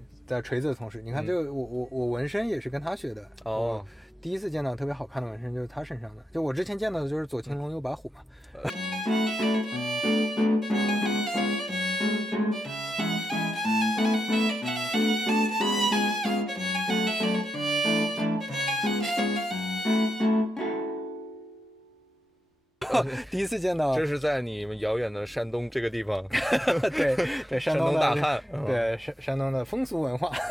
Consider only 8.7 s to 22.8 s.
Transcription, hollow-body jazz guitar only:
\new Staff \with { instrumentName = "Hollow-body jazz guitar" } { \time 3/4 \key fis \minor \tempo 4 = 184 fis,4 <a cis' e' fis' a'>8 r8 <a cis' e' fis' a'>8 r8 | b,4 <a b d' fis' a'>8 r8 <a b d' fis' a'>8 r8 | <gis b cis' fis' gis'>4 <gis b cis' eis' gis'>8 r8 <gis b cis' eis' gis'>8 r8 | fis,4 <gis a cis' fis' gis'>8 r8 <gis a cis' fis' gis'>8 r8 |
cis4 <e gis cis' e' gis'>8 r8 <e gis cis' e' gis'>8 r8 | a,4 <a b cis' e' a'>8 r8 <a b cis' e' a'>8 r8 | b,4 <a b d' fis' a'>8 r8 <a b d' fis' a'>8 r8 | <gis b cis' fis' gis'>4 <gis b cis' eis' gis'>8 r8 <gis b cis' eis' gis'>8 r8 |
fis,4 <fis a cis' fis' a'>8 r8 <fis a cis' fis' a'>8 r8 | d4 <e a d' e' a'>8 r8 <e a d' e' a'>8 r8 | cis4 <gis b cis' eis' gis'>8 r8 <gis b cis' eis' gis'>8 r8 | fis,4 <a cis' e' fis' a'>8 r8 <a cis' e' fis' a'>8 r8 |
<cis' e' fis' a'>2.~ | <cis' e' fis' a'>2. | }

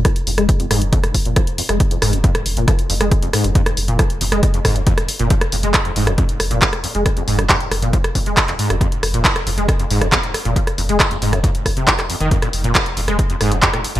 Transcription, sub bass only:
\new Staff \with { instrumentName = "Sub bass" } { \clef bass \time 4/4 \key f \minor \tempo 4 = 137 r8 f,,16 f,,16 r16 f,,16 f,,16 f,,16 r8 f,,16 f,,16 r16 f,,16 r16 f,,16 | r8 f,,16 f,,16 r16 f,,16 f,,16 f,,16 r8 f,,16 f,,16 r16 f,,16 r16 f,,16 | r8 f,,16 f,,16 r16 f,,16 f,,16 f,,16 r8 f,,16 f,,16 r16 f,,16 r16 f,,16 | r8 f,,16 f,,16 r16 f,,16 f,,16 f,,16 r8 f,,16 f,,16 r16 f,,16 r16 f,,16 |
r8 f,,16 f,,16 r16 f,,16 f,,16 f,,16 r8 f,,16 f,,16 r16 f,,16 r16 f,,16 | r8 f,,16 f,,16 r16 f,,16 f,,16 f,,16 r8 f,,16 f,,16 r16 f,,16 r16 f,,16 | r8 f,,16 f,,16 r16 f,,16 f,,16 f,,16 r8 f,,16 f,,16 r16 f,,16 r16 f,,16 | r8 f,,16 f,,16 r16 f,,16 f,,16 f,,16 r8 f,,16 f,,16 r16 f,,16 r16 f,,16 | }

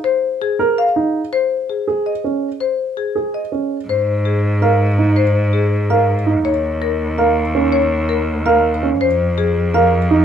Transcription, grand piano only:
\new Staff \with { instrumentName = "Grand piano" } { \time 7/8 \key aes \major \tempo 4 = 164 r4. bes'8 r8 ees'8 r8 | r4. aes'8 r8 des'8 r8 | r4. aes'8 r8 des'8 r8 | r2 bes'8 r8 ees'8 |
r2 bes'8 r8 ees'8 | r2 bes'8 r8 des'8 | r2 bes'8 r8 des'8 | r2 bes'8 r8 ees'8 | }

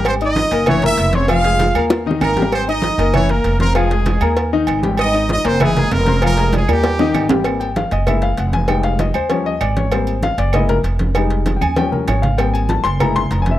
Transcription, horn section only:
\new Staff \with { instrumentName = "Horn section" } { \time 4/4 \key aes \major \tempo 4 = 194 <c' c''>8 <ees' ees''>4. <des' des''>8 <fes' fes''>4 <des' des''>8 | <f' f''>2 r4 <bes bes'>4 | <c' c''>8 <ees' ees''>4. <des' des''>8 <bes bes'>4 <bes bes'>8 | <aes aes'>2 r2 |
<ees' ees''>4 <ees' ees''>8 <c' c''>8 <aes aes'>4 <bes bes'>4 | <bes bes'>4 <aes aes'>8 <g g'>2 r8 | r1 | r1 |
r1 | r1 | r1 | }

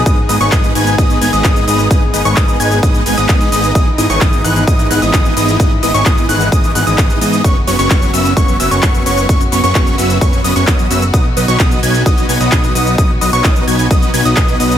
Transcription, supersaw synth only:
\new Staff \with { instrumentName = "Supersaw synth" } { \time 4/4 \key b \major \tempo 4 = 130 <gis b dis' b' dis''>16 r16 <gis b dis' b' dis''>16 <gis b dis' b' cis''>16 <gis b dis' b' dis''>8 <gis b dis' b' gis''>8 <gis b dis' b' dis''>8 <gis b dis' b' gis''>16 <gis b dis' b' dis''>16 <gis b dis' b' dis''>8 <gis b dis' b' dis''>8 | <gis b dis' b' dis''>16 r16 <gis b dis' b' dis''>16 <gis b dis' b' cis''>16 <gis b dis' b' dis''>8 <gis b dis' b' gis''>8 <gis b dis' b' dis''>8 <gis b dis' b' gis''>16 <gis b dis' b' dis''>16 <gis b dis' b' dis''>8 <gis b dis' b' dis''>8 | <e b dis' gis' dis''>16 r16 <e b dis' gis' dis''>16 <e b dis' gis' cis''>16 <e b dis' gis' dis''>8 <e b dis' gis' fis''>8 <e b dis' gis' dis''>8 <e b dis' gis' fis''>16 <e b dis' gis' dis''>16 <e b dis' gis' dis''>8 <e b dis' gis' dis''>8 | <e b dis' gis' dis''>16 r16 <e b dis' gis' dis''>16 <e b dis' gis' cis''>16 <e b dis' gis' dis''>8 <e b dis' gis' fis''>8 <e b dis' gis' dis''>8 <e b dis' gis' fis''>16 <e b dis' gis' dis''>16 <e b dis' gis' dis''>8 <e b dis' gis' dis''>8 |
<fis b cis' b' cis''>16 r16 <fis b cis' b' cis''>16 <fis b cis' b' cis''>16 <fis b cis' b' cis''>8 <fis b cis' b' e''>8 <fis b cis' b' cis''>8 <fis b cis' b' e''>16 <fis b cis' b' cis''>16 <fis b cis' b' cis''>8 <fis b cis' b' cis''>8 | <fis b cis' b' cis''>16 r16 <fis b cis' b' cis''>16 <fis b cis' b' cis''>16 <fis b cis' b' cis''>8 <fis b cis' b' e''>8 <fis b cis' b' cis''>8 <fis b cis' b' dis''>16 <fis b cis' b' cis''>16 <fis b cis' b' dis''>8 <fis b cis' b' e''>16 r16 | <fis b dis' b' dis''>16 r16 <fis b dis' b' dis''>16 <fis b dis' b' cis''>16 <fis b dis' b' dis''>8 <fis b dis' b' gis''>8 <fis b dis' b' dis''>8 <fis b dis' b' gis''>16 <fis b dis' b' dis''>16 <fis b dis' b' dis''>8 <fis b dis' b' dis''>8 | <fis b dis' b' dis''>16 r16 <fis b dis' b' dis''>16 <fis b dis' b' cis''>16 <fis b dis' b' dis''>8 <fis b dis' b' gis''>8 <fis b dis' b' dis''>8 <fis b dis' b' gis''>16 <fis b dis' b' dis''>16 <fis b dis' b' dis''>8 <fis b dis' b' dis''>8 | }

